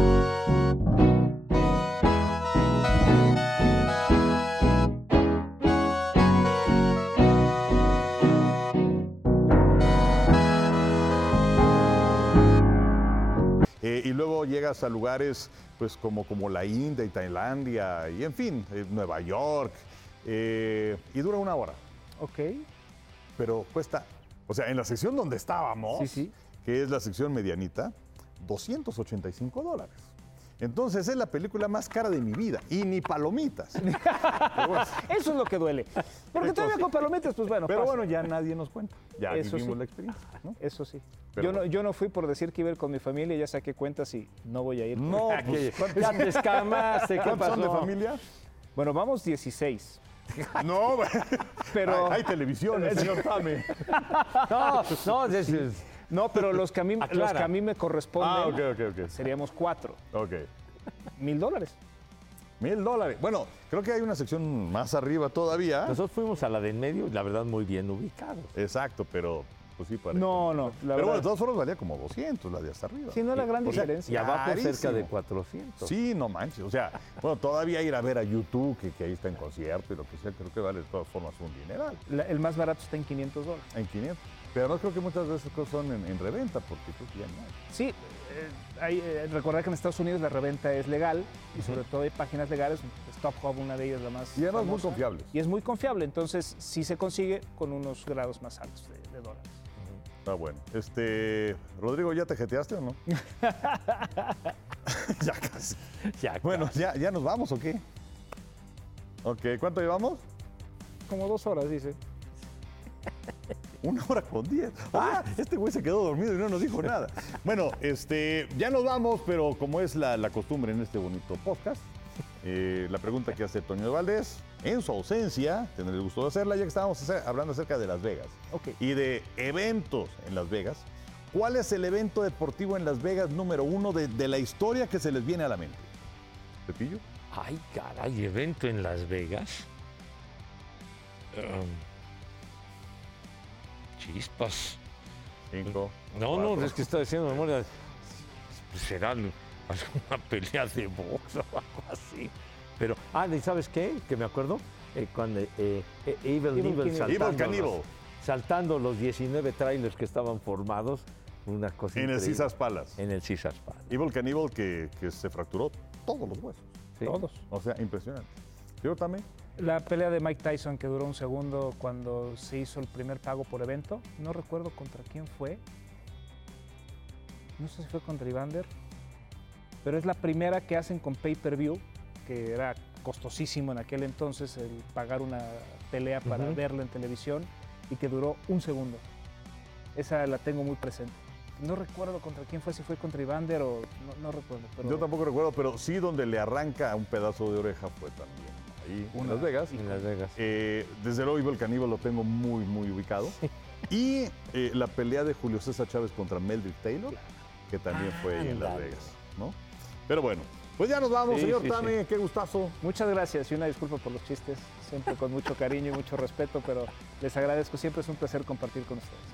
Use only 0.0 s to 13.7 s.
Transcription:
Already playing: upright bass F#1, grand piano F#2 C#3 F#3 A#3 F#4, bandoneon A#4 C#5 F#5
0.47 upright bass C#2, grand piano C#2 C#3 F#3 A#3 F#4
0.80 upright bass G#1, grand piano G#1
0.86 grand piano A1, upright bass A1
0.92 upright bass A#1, grand piano A#1
0.98 grand piano B1 B2 D#3 F#3 B3 F#4, upright bass B1, string section B3 D#4 F#4
1.50 grand piano F#1 F#2 D#3 F#3 B3 F#4, upright bass F#1, string section B3 D#4 F#4, bandoneon B4 D#5 F#5
2.02 upright bass E2, grand piano E2 E3 G#3 B3 G#4, string section B3 E4 G#4, bandoneon B4 E5 G#5
2.44 bandoneon E5 A#5
2.54 grand piano B1 B2 E3 G#3 B3 G#4, upright bass B1, string section B3 E4 G#4
2.83 bandoneon D#5 F#5 B5
2.88 grand piano G#1, upright bass G#1
2.94 grand piano A1, upright bass A1
3.01 grand piano A#1, upright bass A#1
3.06 upright bass B1, grand piano B1 B2 D#3 A3 B3 F#4, string section B3 D#4 A4
3.35 bandoneon D#5 F#5 A5
3.58 upright bass F#1, grand piano F#1 F#2 D#3 A3 B3 F#4, string section B3 D#4 A4
3.87 bandoneon B4 E5 G#5
4.09 upright bass E2, grand piano E2 E3 G#3 B3 G#4, string section B3 E4 G#4
4.61 upright bass B1, grand piano B1 B2 E3 G#3 B3 G#4, string section B3 E4 G#4
5.11 grand piano E2 E3 G#3 C#4 G#4, upright bass E2, string section C#4 E4 G#4
5.62 grand piano E2 E3 G#3 C#4 G#4, upright bass E2, string section C#4 E4 G#4, bandoneon F#5
5.67 bandoneon C#5
6.14 upright bass F#1, grand piano F#2 C#3 F#3 B3 F#4, string section B3 C#4 F#4, bandoneon B4 C#5 G#5
6.44 bandoneon A#4 C#5 F#5
6.66 upright bass F#1, grand piano F#2 C#3 F#3 A#3 F#4, string section A#3 C#4 F#4
6.96 bandoneon E5
7.16 grand piano B1 B2 D#3 F#3 B3 F#4, upright bass B1, string section B3 D#4 F#4, bandoneon B4
7.21 bandoneon F#4 D#5
7.68 upright bass F#1, grand piano F#1 F#2 D#3 F#3 B3 F#4, string section B3 D#4 F#4
8.20 grand piano B1 B2 D#3 F#3 B3 F#4, string section B3 D#4 F#4
8.72 grand piano F#1 F#2 D#3 F#3 B3 F#4, string section B3 D#4 F#4
9.25 grand piano B1 B2 D#3 F#3 B3 F#4, upright bass B1
9.49 grand piano F#1 F#2 D#3 F#3 B3 F#4, upright bass F#1
9.80 bandoneon B4 D#5 F#5
10.27 upright bass E2, grand piano E2 E3 G#3 B3 G#4
10.32 bandoneon B4 E5 G#5
10.71 bandoneon G#4 B4 E5
11.09 bandoneon G#4 C5 D#5
11.31 grand piano G#1 G#2 D#3 G#3 C4 G#4, upright bass G#1
11.55 grand piano D#1 D#2 D#3 G#3 C4, upright bass D#2
11.60 grand piano G#4
12.33 grand piano G#1 G#2 F3 G#3 C#4 G#4, upright bass G#1
13.36 upright bass F#1, grand piano F#2 C#3 F#3 A#3 F#4
13.60 grand piano C#3 F#3

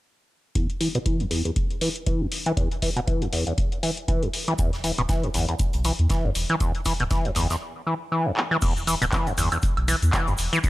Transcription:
0.55 acid bass E2, kick, closed hi-hat
0.70 closed hi-hat
0.81 acid bass E3, open hi-hat
0.95 acid bass B2, closed hi-hat
1.06 acid bass E3, kick, closed hi-hat
1.20 acid bass E2, closed hi-hat
1.31 acid bass E2, open hi-hat
1.45 acid bass E2, closed hi-hat
1.56 kick, closed hi-hat
1.71 closed hi-hat
1.81 acid bass E3, open hi-hat
1.96 closed hi-hat
2.06 acid bass E3, kick, closed hi-hat
2.21 acid bass E2
2.32 open hi-hat
2.46 acid bass E3, closed hi-hat
2.57 acid bass E2, kick, closed hi-hat
2.71 closed hi-hat
2.82 acid bass E3, kick, open hi-hat
2.96 acid bass B2, closed hi-hat
3.07 acid bass E3, kick, closed hi-hat
3.22 acid bass E2, closed hi-hat
3.33 acid bass E2, open hi-hat
3.47 acid bass E2, closed hi-hat
3.58 kick, closed hi-hat
3.72 closed hi-hat
3.83 acid bass E3, open hi-hat
3.97 closed hi-hat
4.08 acid bass E3, kick, closed hi-hat
4.23 acid bass E2, closed hi-hat
4.33 open hi-hat
4.48 acid bass E3, closed hi-hat
4.59 analog synth bass E1, acid bass E2, kick, closed hi-hat, shaker
4.73 snare, closed hi-hat
4.84 acid bass E3, open hi-hat, shaker
4.98 analog synth bass D1, acid bass B2, closed hi-hat
5.09 acid bass E3, kick, snare, closed hi-hat, shaker
5.23 acid bass E2, closed hi-hat
5.34 analog synth bass G1, acid bass E2, open hi-hat, shaker
5.49 acid bass E2, closed hi-hat
5.59 kick, closed hi-hat, shaker
5.73 analog synth bass B1, closed hi-hat
5.84 acid bass E3, open hi-hat, shaker
5.99 analog synth bass E2, closed hi-hat
6.10 acid bass E3, kick, snare, closed hi-hat, shaker
6.24 analog synth bass G1, acid bass E2
6.35 analog synth bass E1, open hi-hat, shaker
6.49 acid bass E3, closed hi-hat
6.60 acid bass E2, kick, closed hi-hat, shaker
6.75 closed hi-hat
6.85 acid bass E3, kick, snare, open hi-hat, shaker
7.00 analog synth bass D1, acid bass B2, closed hi-hat
7.11 acid bass E3, kick, snare, closed hi-hat, shaker
7.25 acid bass E2, closed hi-hat
7.35 analog synth bass G1, acid bass E2, snare, open hi-hat, shaker
7.50 acid bass E2, snare, closed hi-hat, shaker
7.87 acid bass E3
8.12 acid bass E3
8.26 acid bass E2
8.37 clap
8.51 acid bass E3
8.62 analog synth bass E1, acid bass E2, kick, closed hi-hat, crash, shaker
8.76 closed hi-hat, shaker
8.87 acid bass E3, open hi-hat, shaker
9.02 analog synth bass D1, acid bass B2, closed hi-hat, shaker
9.12 acid bass E3, kick, clap, closed hi-hat, shaker
9.27 acid bass E2, closed hi-hat, shaker
9.38 analog synth bass G1, acid bass E2, open hi-hat, shaker
9.52 acid bass E2, closed hi-hat, high woodblock, shaker
9.62 kick, closed hi-hat, shaker
9.77 analog synth bass B1, closed hi-hat, high woodblock
9.88 acid bass E3, open hi-hat, shaker
10.02 analog synth bass E2, closed hi-hat, shaker
10.13 acid bass E3, kick, clap, closed hi-hat, shaker
10.27 analog synth bass G1, acid bass E2, closed hi-hat, shaker
10.38 analog synth bass E1, open hi-hat, shaker
10.53 acid bass E3, closed hi-hat, shaker
10.64 acid bass E2, kick, closed hi-hat, shaker

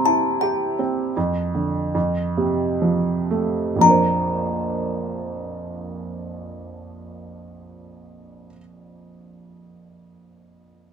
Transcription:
Already playing: felt piano C3 G3 C4
0.05 felt piano E4, music box A5
0.41 felt piano G4, music box G5
0.79 felt piano C4
1.17 felt piano F2
1.55 felt piano D3
1.95 felt piano F2
2.37 felt piano C3
2.82 felt piano F3
3.31 felt piano A3
3.76 felt piano A#1 F2
3.81 felt piano F3 D4, music box A#5
3.86 felt piano A#4 C5

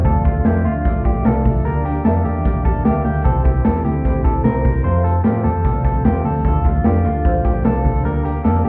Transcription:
0.05 picked electric bass D2, twelve-string acoustic guitar D3 F3 A3 D4, synth keys F4 A4 D5, clean electric guitar A4, kick, closed hi-hat
0.24 twelve-string acoustic guitar F3 A3 D4, clean electric guitar F4, kick, closed hi-hat
0.45 picked electric bass F2, twelve-string acoustic guitar D3 F3 A3 D4, synth keys F4 A4 E5, clean electric guitar G4, snare, closed hi-hat
0.64 picked electric bass D2, twelve-string acoustic guitar F3 A3 D4, clean electric guitar F4, closed hi-hat
0.85 twelve-string acoustic guitar D3 F3 A3, synth keys F4 A4 D5, kick, closed hi-hat
0.89 twelve-string acoustic guitar D4
1.05 twelve-string acoustic guitar F3 A3 D4, clean electric guitar G4, kick, closed hi-hat
1.24 picked electric bass C2, twelve-string acoustic guitar D3 F3 A3 D4, synth keys F4 A4 D5, clean electric guitar A4, snare, closed hi-hat
1.45 picked electric bass C2, twelve-string acoustic guitar F3 A3 D4, kick, open hi-hat
1.65 picked electric bass D2, twelve-string acoustic guitar D3 G3 A#3 D4, synth keys G4 A#4 D5, clean electric guitar A#4, closed hi-hat
1.85 twelve-string acoustic guitar G3 A#3 D4, clean electric guitar G4, closed hi-hat
2.05 picked electric bass F2, twelve-string acoustic guitar D3 G3 A#3 D4, synth keys G4 A#4 E5, clean electric guitar A4, snare, closed hi-hat
2.25 picked electric bass E2, twelve-string acoustic guitar G3 A#3 D4, clean electric guitar G4, closed hi-hat
2.45 twelve-string acoustic guitar D3 G3 A#3 D4, synth keys G4 A#4 D5, kick, closed hi-hat
2.65 twelve-string acoustic guitar G3 A#3 D4, clean electric guitar A4, kick, closed hi-hat
2.85 picked electric bass D2, twelve-string acoustic guitar D3 G3 A#3 D4, clean electric guitar G4, synth keys G4 A#4 E5, snare, closed hi-hat
3.04 picked electric bass D2, twelve-string acoustic guitar G3 A#3 D4, clean electric guitar G4, open hi-hat
3.24 picked electric bass C2, twelve-string acoustic guitar C3 G3 C4 E4, synth keys E4 G4 C5, clean electric guitar A4, kick, closed hi-hat
3.45 twelve-string acoustic guitar G3 C4 E4, clean electric guitar G4, kick, closed hi-hat
3.64 picked electric bass E2, twelve-string acoustic guitar C3 G3 C4 E4, synth keys E4 G4 A4, clean electric guitar A4, snare, closed hi-hat
3.84 picked electric bass D2, twelve-string acoustic guitar G3 C4 E4, clean electric guitar G4, closed hi-hat
4.04 twelve-string acoustic guitar C3 G3 C4 E4, synth keys E4 G4 C5, kick, closed hi-hat
4.24 twelve-string acoustic guitar G3 C4 E4, clean electric guitar A4, kick, closed hi-hat
4.44 picked electric bass C2, twelve-string acoustic guitar C3 G3 C4 E4, synth keys E4 G4 C5, clean electric guitar A#4, snare, closed hi-hat
4.64 picked electric bass C2, twelve-string acoustic guitar G3 C4 E4, kick, open hi-hat
4.84 twelve-string acoustic guitar F2 C3 F3 A3 C4, picked electric bass F2, synth keys F4 A4 C5, clean electric guitar C5, closed hi-hat
5.04 twelve-string acoustic guitar F3 A3 C4, clean electric guitar A4, closed hi-hat
5.24 twelve-string acoustic guitar F2 C3 F3 A3 C4, picked electric bass A2, synth keys F4 A4 D5, clean electric guitar G4, snare, closed hi-hat
5.44 picked electric bass F2, twelve-string acoustic guitar A3 C4, clean electric guitar A4, closed hi-hat
5.48 twelve-string acoustic guitar F3
5.64 picked electric bass C2, twelve-string acoustic guitar C3 F3 A3 C4, synth keys F4 A4 D5, kick, closed hi-hat
5.84 picked electric bass C2, twelve-string acoustic guitar F3 A3 C4, clean electric guitar A4, kick, closed hi-hat
6.04 picked electric bass E2, twelve-string acoustic guitar F2 C3 F3 A3 C4, synth keys F4 A4 D5, clean electric guitar G4, snare, closed hi-hat
6.24 picked electric bass D2, twelve-string acoustic guitar F3 A3 C4, clean electric guitar A4, open hi-hat
6.44 picked electric bass D2, twelve-string acoustic guitar D3 F3 A3 D4, synth keys F4 A4 D5, clean electric guitar A4, kick, closed hi-hat
6.64 twelve-string acoustic guitar F3 A3 D4, clean electric guitar F4, kick, closed hi-hat
6.84 picked electric bass F2, twelve-string acoustic guitar D3 F3 A3 D4, synth keys F4 A4 D5, clean electric guitar G4, snare, closed hi-hat
7.05 picked electric bass D2, twelve-string acoustic guitar F3 A3 D4, clean electric guitar F4, closed hi-hat
7.23 twelve-string acoustic guitar D3 F3 A3 D4, synth keys F4 A4 C5, kick, closed hi-hat
7.43 twelve-string acoustic guitar F3 A3 D4, clean electric guitar G4, kick, snare, closed hi-hat
7.63 picked electric bass C2, twelve-string acoustic guitar D3 F3 A3 D4, synth keys F4 A4 D5, clean electric guitar A4, snare, closed hi-hat
7.84 picked electric bass C2, twelve-string acoustic guitar F3 A3 D4, kick, open hi-hat
8.03 picked electric bass D2, twelve-string acoustic guitar D3 G3 A#3 D4, synth keys G4 A#4 D5, clean electric guitar A#4, closed hi-hat
8.25 twelve-string acoustic guitar G3 A#3 D4, clean electric guitar G4, closed hi-hat
8.44 picked electric bass F2, twelve-string acoustic guitar D3 G3 A#3 D4, synth keys G4 A#4 D5, clean electric guitar A4, snare, closed hi-hat
8.64 picked electric bass E2, twelve-string acoustic guitar A#3 D4, clean electric guitar G4, closed hi-hat

